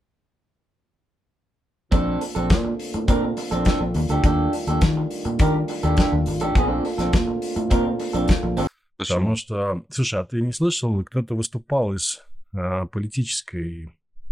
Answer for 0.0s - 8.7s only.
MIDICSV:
0, 0, Header, 1, 6, 480
1, 0, Start_track
1, 0, Key_signature, -2, "major"
1, 0, Tempo, 579151
1, 1593, Time_signature, 4, 2, 24, 8
1, 7188, End_track
2, 0, Start_track
2, 0, Title_t, "Clean electric guitar"
2, 0, Program_c, 0, 27
2, 1587, Note_on_c, 0, 60, 82
2, 1595, Note_on_c, 0, 62, 93
2, 1602, Note_on_c, 0, 69, 86
2, 1811, Note_off_c, 0, 60, 0
2, 1815, Note_off_c, 0, 62, 0
2, 1818, Note_off_c, 0, 69, 0
2, 1948, Note_on_c, 0, 69, 55
2, 1957, Note_on_c, 0, 62, 44
2, 1963, Note_on_c, 0, 60, 45
2, 2060, Note_off_c, 0, 69, 0
2, 2063, Note_off_c, 0, 60, 0
2, 2064, Note_off_c, 0, 62, 0
2, 2552, Note_on_c, 0, 60, 73
2, 2560, Note_on_c, 0, 62, 83
2, 2570, Note_on_c, 0, 70, 78
2, 2676, Note_off_c, 0, 70, 0
2, 2679, Note_off_c, 0, 62, 0
2, 2692, Note_off_c, 0, 60, 0
2, 2910, Note_on_c, 0, 69, 71
2, 2918, Note_on_c, 0, 62, 57
2, 2928, Note_on_c, 0, 60, 56
2, 3020, Note_off_c, 0, 69, 0
2, 3021, Note_off_c, 0, 60, 0
2, 3024, Note_off_c, 0, 62, 0
2, 3031, Note_on_c, 0, 60, 90
2, 3039, Note_on_c, 0, 62, 83
2, 3047, Note_on_c, 0, 69, 96
2, 3147, Note_off_c, 0, 69, 0
2, 3158, Note_off_c, 0, 62, 0
2, 3171, Note_off_c, 0, 60, 0
2, 3398, Note_on_c, 0, 69, 62
2, 3406, Note_on_c, 0, 67, 57
2, 3411, Note_on_c, 0, 62, 46
2, 3504, Note_off_c, 0, 69, 0
2, 3508, Note_off_c, 0, 67, 0
2, 3509, Note_off_c, 0, 62, 0
2, 3519, Note_on_c, 0, 62, 70
2, 3528, Note_on_c, 0, 67, 76
2, 3534, Note_on_c, 0, 69, 93
2, 3737, Note_off_c, 0, 62, 0
2, 3741, Note_off_c, 0, 67, 0
2, 3744, Note_off_c, 0, 69, 0
2, 3877, Note_on_c, 0, 69, 65
2, 3889, Note_on_c, 0, 67, 45
2, 3891, Note_on_c, 0, 62, 44
2, 3984, Note_off_c, 0, 69, 0
2, 3990, Note_off_c, 0, 67, 0
2, 3991, Note_off_c, 0, 62, 0
2, 4478, Note_on_c, 0, 62, 70
2, 4483, Note_on_c, 0, 67, 72
2, 4493, Note_on_c, 0, 70, 85
2, 4594, Note_off_c, 0, 70, 0
2, 4596, Note_off_c, 0, 67, 0
2, 4614, Note_off_c, 0, 62, 0
2, 4834, Note_on_c, 0, 69, 73
2, 4841, Note_on_c, 0, 67, 57
2, 4847, Note_on_c, 0, 62, 57
2, 4942, Note_off_c, 0, 69, 0
2, 4945, Note_off_c, 0, 62, 0
2, 4946, Note_off_c, 0, 67, 0
2, 4954, Note_on_c, 0, 62, 84
2, 4963, Note_on_c, 0, 67, 86
2, 4969, Note_on_c, 0, 69, 89
2, 5068, Note_off_c, 0, 69, 0
2, 5076, Note_off_c, 0, 67, 0
2, 5093, Note_off_c, 0, 62, 0
2, 5314, Note_on_c, 0, 69, 72
2, 5326, Note_on_c, 0, 67, 54
2, 5330, Note_on_c, 0, 62, 53
2, 5422, Note_off_c, 0, 69, 0
2, 5428, Note_off_c, 0, 67, 0
2, 5430, Note_off_c, 0, 62, 0
2, 5436, Note_on_c, 0, 59, 86
2, 5445, Note_on_c, 0, 61, 92
2, 5454, Note_on_c, 0, 68, 100
2, 5527, Note_off_c, 0, 59, 0
2, 5527, Note_on_c, 0, 60, 86
2, 5536, Note_off_c, 0, 61, 0
2, 5536, Note_on_c, 0, 62, 92
2, 5545, Note_off_c, 0, 68, 0
2, 5545, Note_on_c, 0, 69, 100
2, 5654, Note_off_c, 0, 60, 0
2, 5659, Note_off_c, 0, 62, 0
2, 5664, Note_off_c, 0, 69, 0
2, 5786, Note_on_c, 0, 69, 54
2, 5796, Note_on_c, 0, 62, 45
2, 5800, Note_on_c, 0, 60, 42
2, 5898, Note_off_c, 0, 69, 0
2, 5903, Note_off_c, 0, 62, 0
2, 5905, Note_off_c, 0, 60, 0
2, 6385, Note_on_c, 0, 60, 79
2, 6393, Note_on_c, 0, 62, 74
2, 6398, Note_on_c, 0, 70, 94
2, 6504, Note_off_c, 0, 70, 0
2, 6509, Note_off_c, 0, 62, 0
2, 6527, Note_off_c, 0, 60, 0
2, 6741, Note_on_c, 0, 69, 59
2, 6750, Note_on_c, 0, 62, 59
2, 6757, Note_on_c, 0, 60, 57
2, 6855, Note_off_c, 0, 69, 0
2, 6859, Note_off_c, 0, 62, 0
2, 6863, Note_off_c, 0, 60, 0
2, 7103, Note_on_c, 0, 60, 87
2, 7111, Note_on_c, 0, 62, 76
2, 7115, Note_on_c, 0, 69, 87
2, 7188, Note_off_c, 0, 60, 0
2, 7188, Note_off_c, 0, 62, 0
2, 7188, Note_off_c, 0, 69, 0
2, 7188, End_track
3, 0, Start_track
3, 0, Title_t, "French horn section"
3, 0, Program_c, 1, 60
3, 1588, Note_on_c, 1, 50, 74
3, 1589, Note_on_c, 1, 60, 69
3, 1590, Note_on_c, 1, 58, 66
3, 1591, Note_on_c, 1, 57, 66
3, 1591, Note_on_c, 1, 65, 72
3, 3253, Note_off_c, 1, 50, 0
3, 3254, Note_off_c, 1, 60, 0
3, 3255, Note_off_c, 1, 57, 0
3, 3255, Note_off_c, 1, 58, 0
3, 3267, Note_on_c, 1, 51, 78
3, 3268, Note_on_c, 1, 55, 72
3, 3268, Note_on_c, 1, 57, 68
3, 3270, Note_on_c, 1, 62, 72
3, 5408, Note_off_c, 1, 51, 0
3, 5408, Note_off_c, 1, 55, 0
3, 5409, Note_off_c, 1, 62, 0
3, 5423, Note_on_c, 1, 58, 71
3, 5426, Note_on_c, 1, 60, 72
3, 5427, Note_on_c, 1, 50, 76
3, 7188, Note_off_c, 1, 50, 0
3, 7188, Note_off_c, 1, 57, 0
3, 7188, Note_off_c, 1, 58, 0
3, 7188, Note_off_c, 1, 60, 0
3, 7188, Note_off_c, 1, 65, 0
3, 7188, End_track
4, 0, Start_track
4, 0, Title_t, "Fingered electric bass"
4, 0, Program_c, 2, 33
4, 1594, Note_on_c, 2, 34, 89
4, 1781, Note_off_c, 2, 34, 0
4, 1956, Note_on_c, 2, 34, 89
4, 2074, Note_on_c, 2, 46, 92
4, 2087, Note_off_c, 2, 34, 0
4, 2261, Note_off_c, 2, 46, 0
4, 2439, Note_on_c, 2, 45, 76
4, 2530, Note_off_c, 2, 45, 0
4, 2555, Note_on_c, 2, 46, 102
4, 2741, Note_off_c, 2, 46, 0
4, 2914, Note_on_c, 2, 34, 92
4, 3007, Note_off_c, 2, 34, 0
4, 3153, Note_on_c, 2, 34, 90
4, 3247, Note_off_c, 2, 34, 0
4, 3271, Note_on_c, 2, 39, 95
4, 3365, Note_off_c, 2, 39, 0
4, 3392, Note_on_c, 2, 38, 88
4, 3486, Note_off_c, 2, 38, 0
4, 3512, Note_on_c, 2, 39, 95
4, 3699, Note_off_c, 2, 39, 0
4, 3871, Note_on_c, 2, 39, 82
4, 3965, Note_off_c, 2, 39, 0
4, 3995, Note_on_c, 2, 51, 94
4, 4181, Note_off_c, 2, 51, 0
4, 4354, Note_on_c, 2, 46, 81
4, 4447, Note_off_c, 2, 46, 0
4, 4474, Note_on_c, 2, 51, 92
4, 4660, Note_off_c, 2, 51, 0
4, 4835, Note_on_c, 2, 39, 86
4, 4927, Note_off_c, 2, 39, 0
4, 5073, Note_on_c, 2, 39, 94
4, 5166, Note_off_c, 2, 39, 0
4, 5193, Note_on_c, 2, 32, 90
4, 5310, Note_off_c, 2, 32, 0
4, 5310, Note_on_c, 2, 33, 90
4, 5404, Note_off_c, 2, 33, 0
4, 5432, Note_on_c, 2, 34, 97
4, 5619, Note_off_c, 2, 34, 0
4, 5788, Note_on_c, 2, 34, 85
4, 5883, Note_off_c, 2, 34, 0
4, 5914, Note_on_c, 2, 46, 84
4, 6100, Note_off_c, 2, 46, 0
4, 6268, Note_on_c, 2, 45, 79
4, 6363, Note_off_c, 2, 45, 0
4, 6393, Note_on_c, 2, 46, 97
4, 6579, Note_off_c, 2, 46, 0
4, 6747, Note_on_c, 2, 34, 88
4, 6842, Note_off_c, 2, 34, 0
4, 6989, Note_on_c, 2, 34, 93
4, 7083, Note_off_c, 2, 34, 0
4, 7108, Note_on_c, 2, 32, 82
4, 7188, Note_off_c, 2, 32, 0
4, 7188, End_track
5, 0, Start_track
5, 0, Title_t, "Muted clean electric guitar strokes"
5, 1831, Note_on_c, 9, 29, 44
5, 1914, Note_off_c, 9, 29, 0
5, 2073, Note_on_c, 9, 29, 42
5, 2156, Note_off_c, 9, 29, 0
5, 2194, Note_on_c, 9, 29, 51
5, 2276, Note_off_c, 9, 29, 0
5, 2438, Note_on_c, 9, 29, 46
5, 2521, Note_off_c, 9, 29, 0
5, 2679, Note_on_c, 9, 29, 43
5, 2762, Note_off_c, 9, 29, 0
5, 2794, Note_on_c, 9, 29, 38
5, 2877, Note_off_c, 9, 29, 0
5, 3157, Note_on_c, 9, 29, 44
5, 3240, Note_off_c, 9, 29, 0
5, 3275, Note_on_c, 9, 29, 46
5, 3358, Note_off_c, 9, 29, 0
5, 3759, Note_on_c, 9, 29, 33
5, 3842, Note_off_c, 9, 29, 0
5, 4005, Note_on_c, 9, 29, 35
5, 4088, Note_off_c, 9, 29, 0
5, 4122, Note_on_c, 9, 29, 52
5, 4204, Note_off_c, 9, 29, 0
5, 4353, Note_on_c, 9, 29, 52
5, 4436, Note_off_c, 9, 29, 0
5, 4598, Note_on_c, 9, 29, 48
5, 4681, Note_off_c, 9, 29, 0
5, 4716, Note_on_c, 9, 29, 41
5, 4799, Note_off_c, 9, 29, 0
5, 5078, Note_on_c, 9, 29, 43
5, 5161, Note_off_c, 9, 29, 0
5, 5197, Note_on_c, 9, 29, 32
5, 5280, Note_off_c, 9, 29, 0
5, 5677, Note_on_c, 9, 29, 33
5, 5760, Note_off_c, 9, 29, 0
5, 5914, Note_on_c, 9, 29, 46
5, 5997, Note_off_c, 9, 29, 0
5, 6030, Note_on_c, 9, 29, 41
5, 6113, Note_off_c, 9, 29, 0
5, 6268, Note_on_c, 9, 29, 47
5, 6351, Note_off_c, 9, 29, 0
5, 6507, Note_on_c, 9, 29, 43
5, 6590, Note_off_c, 9, 29, 0
5, 6628, Note_on_c, 9, 29, 39
5, 6711, Note_off_c, 9, 29, 0
5, 6987, Note_on_c, 9, 29, 45
5, 7070, Note_off_c, 9, 29, 0
5, 7188, End_track
6, 0, Start_track
6, 0, Title_t, "Drums"
6, 1590, Note_on_c, 9, 42, 56
6, 1592, Note_on_c, 9, 36, 101
6, 1673, Note_off_c, 9, 42, 0
6, 1675, Note_off_c, 9, 36, 0
6, 1834, Note_on_c, 9, 46, 65
6, 1916, Note_off_c, 9, 46, 0
6, 1955, Note_on_c, 9, 42, 46
6, 2038, Note_off_c, 9, 42, 0
6, 2070, Note_on_c, 9, 42, 58
6, 2074, Note_on_c, 9, 36, 114
6, 2081, Note_on_c, 9, 38, 112
6, 2153, Note_off_c, 9, 42, 0
6, 2157, Note_off_c, 9, 36, 0
6, 2164, Note_off_c, 9, 38, 0
6, 2316, Note_on_c, 9, 46, 71
6, 2399, Note_off_c, 9, 46, 0
6, 2434, Note_on_c, 9, 42, 45
6, 2517, Note_off_c, 9, 42, 0
6, 2553, Note_on_c, 9, 42, 64
6, 2555, Note_on_c, 9, 36, 102
6, 2636, Note_off_c, 9, 42, 0
6, 2638, Note_off_c, 9, 36, 0
6, 2792, Note_on_c, 9, 46, 80
6, 2875, Note_off_c, 9, 46, 0
6, 2915, Note_on_c, 9, 42, 40
6, 2998, Note_off_c, 9, 42, 0
6, 3025, Note_on_c, 9, 42, 58
6, 3034, Note_on_c, 9, 36, 98
6, 3043, Note_on_c, 9, 38, 88
6, 3108, Note_off_c, 9, 42, 0
6, 3117, Note_off_c, 9, 36, 0
6, 3125, Note_off_c, 9, 38, 0
6, 3268, Note_on_c, 9, 46, 57
6, 3351, Note_off_c, 9, 46, 0
6, 3389, Note_on_c, 9, 42, 47
6, 3472, Note_off_c, 9, 42, 0
6, 3511, Note_on_c, 9, 36, 106
6, 3513, Note_on_c, 9, 42, 57
6, 3594, Note_off_c, 9, 36, 0
6, 3596, Note_off_c, 9, 42, 0
6, 3754, Note_on_c, 9, 46, 67
6, 3837, Note_off_c, 9, 46, 0
6, 3874, Note_on_c, 9, 42, 49
6, 3957, Note_off_c, 9, 42, 0
6, 3989, Note_on_c, 9, 42, 62
6, 3993, Note_on_c, 9, 36, 111
6, 3999, Note_on_c, 9, 38, 120
6, 4071, Note_off_c, 9, 42, 0
6, 4076, Note_off_c, 9, 36, 0
6, 4082, Note_off_c, 9, 38, 0
6, 4231, Note_on_c, 9, 46, 63
6, 4314, Note_off_c, 9, 46, 0
6, 4350, Note_on_c, 9, 42, 46
6, 4433, Note_off_c, 9, 42, 0
6, 4468, Note_on_c, 9, 42, 65
6, 4472, Note_on_c, 9, 36, 113
6, 4550, Note_off_c, 9, 42, 0
6, 4555, Note_off_c, 9, 36, 0
6, 4709, Note_on_c, 9, 46, 79
6, 4792, Note_off_c, 9, 46, 0
6, 4833, Note_on_c, 9, 42, 43
6, 4915, Note_off_c, 9, 42, 0
6, 4945, Note_on_c, 9, 42, 56
6, 4954, Note_on_c, 9, 36, 93
6, 4963, Note_on_c, 9, 38, 98
6, 5028, Note_off_c, 9, 42, 0
6, 5037, Note_off_c, 9, 36, 0
6, 5046, Note_off_c, 9, 38, 0
6, 5187, Note_on_c, 9, 46, 59
6, 5270, Note_off_c, 9, 46, 0
6, 5303, Note_on_c, 9, 42, 50
6, 5386, Note_off_c, 9, 42, 0
6, 5431, Note_on_c, 9, 42, 53
6, 5432, Note_on_c, 9, 36, 96
6, 5514, Note_off_c, 9, 42, 0
6, 5515, Note_off_c, 9, 36, 0
6, 5676, Note_on_c, 9, 46, 71
6, 5759, Note_off_c, 9, 46, 0
6, 5793, Note_on_c, 9, 42, 54
6, 5797, Note_on_c, 9, 38, 33
6, 5876, Note_off_c, 9, 42, 0
6, 5880, Note_off_c, 9, 38, 0
6, 5909, Note_on_c, 9, 42, 61
6, 5913, Note_on_c, 9, 36, 110
6, 5919, Note_on_c, 9, 38, 97
6, 5991, Note_off_c, 9, 42, 0
6, 5996, Note_off_c, 9, 36, 0
6, 6002, Note_off_c, 9, 38, 0
6, 6149, Note_on_c, 9, 46, 66
6, 6232, Note_off_c, 9, 46, 0
6, 6268, Note_on_c, 9, 42, 45
6, 6351, Note_off_c, 9, 42, 0
6, 6387, Note_on_c, 9, 42, 66
6, 6392, Note_on_c, 9, 36, 97
6, 6470, Note_off_c, 9, 42, 0
6, 6475, Note_off_c, 9, 36, 0
6, 6626, Note_on_c, 9, 46, 76
6, 6709, Note_off_c, 9, 46, 0
6, 6748, Note_on_c, 9, 42, 43
6, 6830, Note_off_c, 9, 42, 0
6, 6860, Note_on_c, 9, 42, 56
6, 6871, Note_on_c, 9, 36, 100
6, 6878, Note_on_c, 9, 38, 91
6, 6943, Note_off_c, 9, 42, 0
6, 6954, Note_off_c, 9, 36, 0
6, 6961, Note_off_c, 9, 38, 0
6, 7102, Note_on_c, 9, 46, 57
6, 7185, Note_off_c, 9, 46, 0
6, 7188, End_track
0, 0, End_of_file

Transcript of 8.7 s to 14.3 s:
Почему? Потому что, слушай, а ты не слышал, кто-то выступал из а, политической